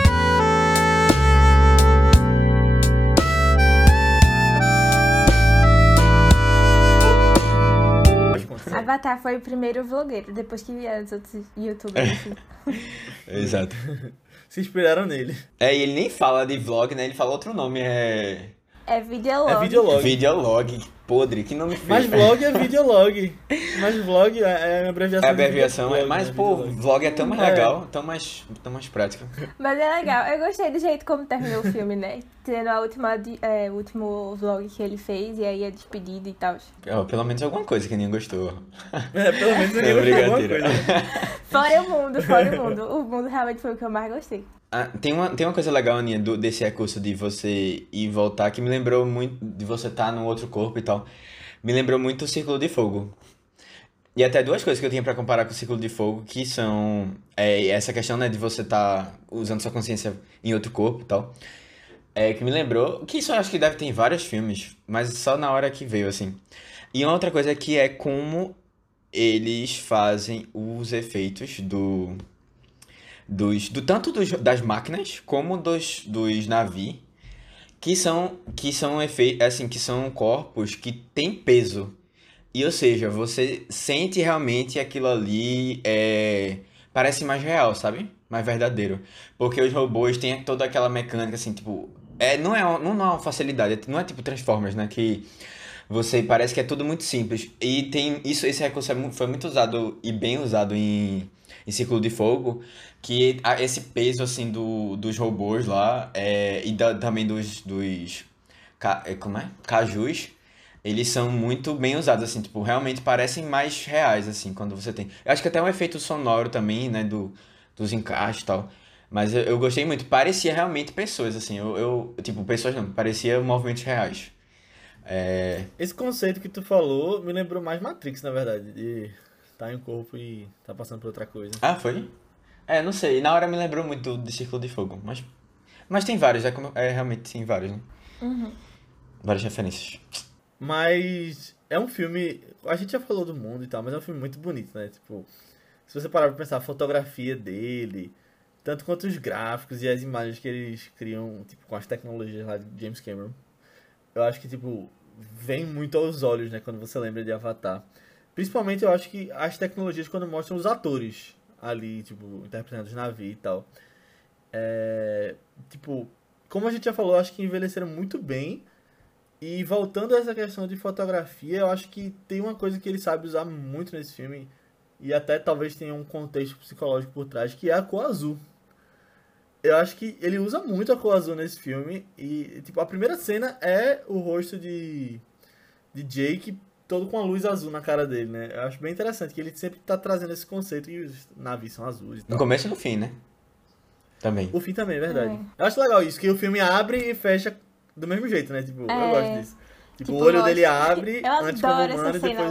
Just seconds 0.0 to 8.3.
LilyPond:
<<
  \new Staff \with { instrumentName = "Harmonica" } { \time 12/8 \key a \major \tempo 4. = 57 b'8 a'2. r4 e''8 g''8 a''8~ | a''8 g''4 g''8 e''8 b'2. r8 | }
  \new Staff \with { instrumentName = "Clean electric guitar" } { \time 12/8 \key a \major r1. | r1 b'4. g'8 | }
  \new Staff \with { instrumentName = "Tonewheel organ" } { \time 12/8 \key a \major <a cis' g' b'>1. | <a f' g' dis''>8 <gis d' e' d''>1~ <gis d' e' d''>4. | }
  \new Staff \with { instrumentName = "Upright bass" } { \clef bass \time 12/8 \key a \major e,4. cis,4. b,,4. cis,4. | b,,4. a,,4. gis,,4. a,,4. | }
  \new DrumStaff \with { instrumentName = "Drums" } \drummode { \time 12/8 <hh bd>4 hh8 <hh sn>4 hh8 <hh bd>4 hh8 <hh sn>4 <hh bd>8 | <hh bd>4 hh8 <hh sn>4 <hh sn>8 <hh bd>4 hh8 <hh sn>4 <hh bd>8 | }
>>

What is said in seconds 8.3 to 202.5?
Mais 2000. conceito. Avatar foi o primeiro vlogueiro, depois que vieram os outros youtubers. assim. Exato. Se inspiraram nele. É, e ele nem fala de vlog, né? Ele fala outro nome, é. É videolog. É videolog. Videolog. Podre, que nome feio. Mas vlog é videolog. Mas vlog é, é abreviação. É abreviação, é, mas né? pô, Videolog. vlog é tão mais É. legal, tão mais, tão mais prático. Mas é legal. Eu gostei do jeito como terminou o filme, né? Tendo a última, é, o último vlog que ele fez e aí a despedida e tal. Ó, pelo menos alguma coisa que ninguém gostou. É, pelo menos É ninguém gostou alguma brincadeira. coisa. Fora o mundo, fora o mundo. O mundo realmente foi o que eu mais gostei. Ah, tem, uma, tem uma coisa legal, Aninha, do, desse recurso de você ir voltar, que me lembrou muito de você estar num outro corpo e tal. Me lembrou muito o Círculo de Fogo. E até duas coisas que eu tinha pra comparar com o Círculo de Fogo, que são é, essa questão, né, de você estar usando sua consciência em outro corpo e tal. É, que me lembrou, que isso eu acho que deve ter em vários filmes, mas só na hora que veio, assim. E uma outra coisa que é como eles fazem os efeitos do dos do tanto dos, das máquinas como dos dos navios que são que são efeitos assim que são corpos que têm peso. E ou seja você sente realmente aquilo ali é parece mais real sabe? Mais verdadeiro. Porque os robôs têm toda aquela mecânica assim tipo é não é não, não é uma facilidade não é tipo Transformers né? Que você parece que é tudo muito simples. E tem isso, esse recurso é foi muito usado e bem usado em, em Círculo de Fogo, que esse peso assim do, dos robôs lá é, e da- também dos, dos ca- é, como é? Cajus, eles são muito bem usados assim, tipo, realmente parecem mais reais assim quando você tem. Eu acho que até um efeito sonoro também, né, do dos encaixes e tal. Mas eu, eu gostei muito, parecia realmente pessoas assim, eu, eu tipo, pessoas não, parecia movimentos reais. É, Esse conceito que tu falou me lembrou mais Matrix, na verdade. De estar em um corpo e tá passando por outra coisa. Ah, foi? É, não sei. Na hora me lembrou muito do, de Círculo de Fogo. Mas, mas tem vários, é, como, é realmente tem vários, né? Várias referências. Mas é um filme. A gente já falou do mundo e tal, mas é um filme muito bonito, né? Tipo, se você parar pra pensar a fotografia dele, tanto quanto os gráficos e as imagens que eles criam, tipo, com as tecnologias lá de James Cameron, eu acho que, tipo, vem muito aos olhos, né? Quando você lembra de Avatar. Principalmente eu acho que as tecnologias quando mostram os atores ali, tipo, interpretando os navios e tal. É, tipo, como a gente já falou, eu acho que envelheceram muito bem. E voltando a essa questão de fotografia, eu acho que tem uma coisa que ele sabe usar muito nesse filme, e até talvez tenha um contexto psicológico por trás, que é a cor azul. Eu acho que ele usa muito a cor azul nesse filme, e tipo, a primeira cena é o rosto de, de Jake todo com a luz azul na cara dele, né? Eu acho bem interessante que ele sempre tá trazendo esse conceito e os navios são azuis No começo e no fim, né? Também. O fim também, é verdade. É. Eu acho legal isso, que o filme abre e fecha do mesmo jeito, né? Tipo, eu É. gosto disso. Tipo, Tipo, o olho Lost. dele abre Eu antes como adoro humano essa e cena, depois...